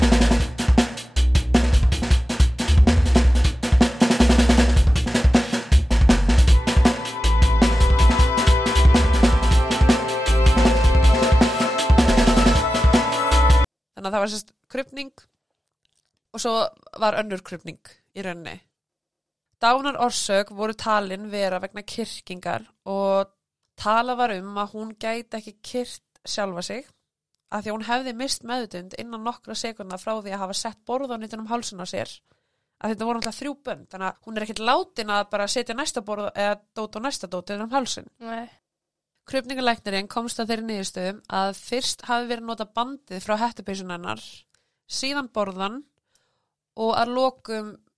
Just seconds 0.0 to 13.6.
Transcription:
0.02 A1, snare, closed hi-hat
0.12 snare, closed hi-hat
0.20 snare, closed hi-hat
0.31 snare, closed hi-hat
0.40 B1, kick, closed hi-hat
0.58 snare, closed hi-hat
0.68 kick
0.78 snare, closed hi-hat
0.97 closed hi-hat
1.16 B1, closed hi-hat
1.35 kick, closed hi-hat
1.54 snare, closed hi-hat
1.63 snare
1.73 F#1, kick, closed hi-hat
1.83 kick
1.92 B1, kick, closed hi-hat
2.02 snare
2.10 kick, closed hi-hat
2.29 snare, closed hi-hat
2.40 kick, closed hi-hat
2.59 snare, closed hi-hat
2.68 D2, closed hi-hat
2.78 kick
2.87 E2, snare, closed hi-hat
2.97 kick
3.06 B1, snare, closed hi-hat
3.15 snare, closed hi-hat
3.25 kick
3.35 snare, closed hi-hat
3.44 B1, kick, closed hi-hat
3.63 snare, closed hi-hat
3.72 kick
3.81 snare, closed hi-hat
4.00 snare, closed hi-hat
4.10 snare, closed hi-hat
4.20 B1, snare, closed hi-hat
4.29 snare, closed hi-hat
4.38 snare, closed hi-hat
4.49 snare, closed hi-hat
4.57 snare, closed hi-hat
4.68 snare
4.76 F#1, kick, closed hi-hat
4.87 kick
4.96 B1, kick, closed hi-hat
5.06 snare
5.14 snare, closed hi-hat
5.24 kick
5.34 snare, open hi-hat
5.53 snare, closed hi-hat
5.72 D2, kick, closed hi-hat
5.90 A1, snare, closed hi-hat
6.01 F#1, kick
6.09 snare, closed hi-hat
6.28 B1, snare
6.38 kick, closed hi-hat
6.47 A1 C4 G4 A4 B4 E5 E6, kick, closed hi-hat
6.67 snare, closed hi-hat
6.76 kick
6.85 snare, closed hi-hat
7.05 closed hi-hat
7.23 A1, closed hi-hat
7.42 kick, closed hi-hat
7.62 snare, closed hi-hat
7.71 snare
7.80 E1, kick, closed hi-hat
7.90 kick
7.99 A1, kick, closed hi-hat
8.09 snare
8.19 kick, closed hi-hat
8.37 snare, closed hi-hat
8.46 kick, closed hi-hat
8.66 snare, closed hi-hat
8.75 C2, closed hi-hat
8.85 kick
8.94 D2, snare, closed hi-hat
9.04 kick
9.13 A1, snare, closed hi-hat
9.23 snare, closed hi-hat
9.33 kick
9.42 snare, closed hi-hat
9.51 A1 C5, kick, closed hi-hat
9.70 snare, closed hi-hat
9.81 kick
9.89 snare, closed hi-hat
10.08 closed hi-hat
10.26 A1, closed hi-hat
10.46 kick, closed hi-hat
10.57 snare
10.65 snare, closed hi-hat
10.75 snare
10.84 E1, kick, closed hi-hat
10.95 kick
11.03 A1, kick, closed hi-hat
11.13 snare
11.22 snare, closed hi-hat
11.32 kick
11.41 snare, open hi-hat
11.60 snare, closed hi-hat
11.78 closed hi-hat
11.90 kick
11.98 C2, snare, closed hi-hat
12.08 E1, snare, closed hi-hat
12.17 snare, closed hi-hat
12.27 snare, closed hi-hat
12.36 G1, snare, closed hi-hat
12.46 snare, closed hi-hat
12.55 B1 C#4 D4 B4, kick, closed hi-hat
12.74 snare, closed hi-hat
12.84 kick
12.93 snare, closed hi-hat
13.12 closed hi-hat
13.31 B1, closed hi-hat
13.50 kick, closed hi-hat

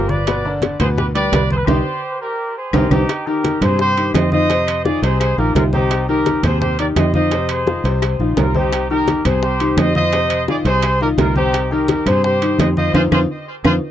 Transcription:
Already playing: G1 F3 F4 F5
0.09 B4 D5, high bongo, high conga
0.27 B2 B3 B4, high bongo, high conga, high timbale, claves
0.45 D3 D4 D5, high conga
0.62 high bongo, high conga, high timbale, low timbale
0.80 D2 B2 B3 G#4 B4 C5, high conga, low conga, high timbale, claves
0.98 G4 B4, high bongo, high conga, low conga
1.15 G3 G4 B4 D5 G5, high conga, high timbale
1.32 C2 B3 B4 B5, high bongo, low bongo, high conga, high timbale, low timbale, claves
1.50 G#4 C5, high conga
1.58 B4
1.66 C2 C4 D#4 G4 C5, low bongo, high conga, high timbale, claves
2.22 G4 A#4
2.58 G#4 C5
2.73 C2 C4 D#4 G4 A#4, low bongo, high conga, high timbale, claves
2.91 C2 C4 D#4 G4, low bongo, high conga, high timbale, claves
3.09 high bongo, high conga, high timbale, claves
3.27 D#3 D#4 G4 A#4, high conga
3.44 high bongo, high conga, high timbale, low timbale
3.61 G2 C3 C4 G#4 C5, high conga, low conga, high timbale, claves
3.79 G4 C5, high bongo, high conga
3.97 D#3 D#4 G4, high conga, high timbale
4.14 F2 C5 D#5, high bongo, low bongo, high conga, high timbale, low timbale, claves
4.32 D#3 D#4 F4 C5 D#5, high conga
4.50 C3 C4 C5, high bongo, high conga, high timbale
4.67 high conga, high timbale, claves
4.85 D#3 D#4 F4 G#4 D5, high bongo, high conga, low timbale
5.02 C2 C3 C4 G#4 C5, high bongo, high timbale
5.20 G#4 C5, high bongo, high conga, high timbale, claves
5.38 A#1 D#3 D#4 F4 G4 A#4, high bongo, high conga
5.55 C2 F4 A#4, high bongo, low bongo, high conga, high timbale, low timbale
5.73 C3 C4 D#4 G4 C5, high bongo, high conga
5.91 high bongo, high timbale, claves
6.08 D#3 D#4 G4 A#4, high conga
6.26 high bongo, high conga, high timbale, low timbale
6.43 D#2 C3 C4 G#4 C5, high conga, low conga, high timbale, claves
6.61 G4 C5, high bongo, high conga, low conga
6.79 D#3 D#4 G4 A#4 D5, high conga, high timbale
6.96 F2 C5 D#5, high bongo, low bongo, high conga, high timbale, low timbale, claves
7.14 D#3 D#4 F4 C5 D#5, high conga
7.31 C3 C4 C5, high bongo, high conga, high timbale
7.49 G#4 C5, high conga, high timbale, claves
7.67 D#3 D#4 F4, high bongo, high conga, low timbale
7.84 C2 C3 C4 C5, high bongo, high conga, high timbale
8.02 high bongo, high conga, high timbale, claves
8.19 A#1 D#3 D#4 F4, high bongo, high conga
8.37 C2 F4 A#4, high bongo, low bongo, high conga, high timbale, low timbale
8.55 C3 C4 D#4 G4 C5, high bongo, high conga
8.72 high bongo, high conga, high timbale, claves
8.90 D#3 D#4 G4 A#4, high conga
9.08 high bongo, high conga, high timbale, low timbale
9.25 C2 C3 C4 G#4 C5, high conga, low conga, high timbale, claves
9.43 G4 C5, high bongo, high conga
9.60 D#3 D#4 G4, high conga, high timbale
9.77 F2 C5 D#5, high bongo, low bongo, high conga, high timbale, low timbale, claves
9.95 D#3 D#4 F4 C5 D#5, high conga
10.13 C3 C4 C5, high bongo, high conga, high timbale
10.30 high conga, high timbale, claves
10.48 D#3 D#4 F4 G#4 D5, high bongo, high conga, low timbale
10.65 C2 C3 C4 G#4 C5, high bongo, high conga, high timbale
10.82 high bongo, high conga, high timbale, claves
11.00 D#3 D#4 F4 G4 A#4, high bongo, high conga
11.18 C2 F4 A#4, high bongo, low bongo, high conga, high timbale, low timbale
11.36 C3 C4 D#4 G4 C5, high bongo, high conga
11.53 high bongo, high conga, high timbale, claves
11.71 D#3 D#4 G4 A#4, high conga
11.88 G4 A#4, high bongo, high conga, high timbale, low timbale
12.06 G2 C3 C4 G#4 C5, high conga, low conga, high timbale, claves
12.24 G4 C5, high bongo, high conga
12.42 D#3 D#4 G4, high conga, high timbale
12.58 F2 C5 D#5, high bongo, low bongo, high conga, high timbale, low timbale, claves
12.77 D#3 D#4 F4 C5 D#5, high conga
12.94 F2 C4 D#4 F4 G#4 C5, low bongo, high conga, high timbale, claves
13.11 F2 C4 D#4 F4 G#4 C5, low bongo, high conga, high timbale, claves
13.64 F2 C4 D#4 F4 G#4 C5, low bongo, high conga, high timbale, claves

